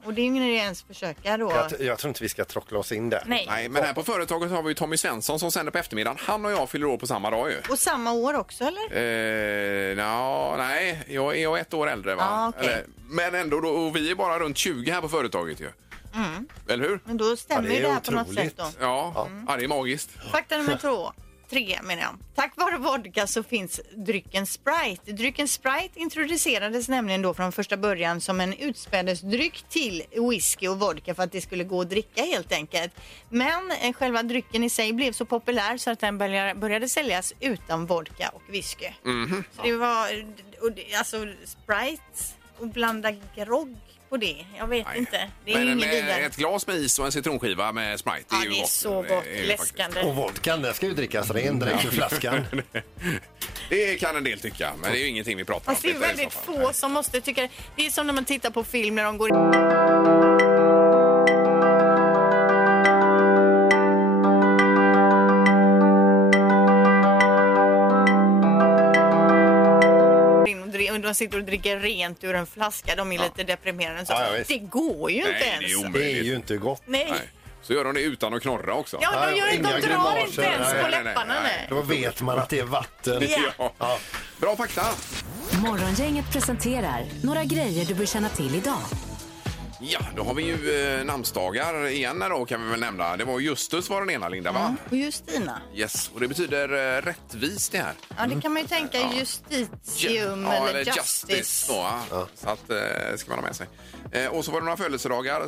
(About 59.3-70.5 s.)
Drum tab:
CL |-x----x----x----|----x----x----x-|---x----x----x--|--x----x----x---|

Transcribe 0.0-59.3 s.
Och det är ju ingen idé ens försöka då. Jag, jag tror inte vi ska trockla oss in där. Nej. Nej, men här på företaget har vi ju Tommy Svensson som sänder på eftermiddagen. Han och jag fyller år på samma dag ju. Och samma år också eller? Eh, nja, nej, jag är jag ett år äldre va? Ja, okej. Eller, men ändå, då, och vi är bara runt 20 här på företaget ju. Eller hur? Men då stämmer Ja, det ju det här på något otroligt. sätt då. Ja, ja. det är magiskt. Fakta nummer två. Tre menar jag. Tack vare vodka så finns drycken Sprite. Drycken Sprite introducerades nämligen då från första början som en utspädesdryck till whisky och vodka för att det skulle gå att dricka helt enkelt. Men eh, själva drycken i sig blev så populär så att den började, säljas utan vodka och whisky. Så det var, alltså Sprite och blanda grogg på det, jag vet Nej. inte. Det är men ju en, inget eh, vidare. ett glas med is och en citronskiva med Sprite, det Ja, det är gott. så Det gott. är ju Läskande. Och vodkan, den ska ju drickas ren direkt ur flaskan. Det kan en del tycka, men det är ju ingenting vi pratar om. Fast det är Detta i väldigt så fall. få som måste tycka Det är som när man tittar på film när de går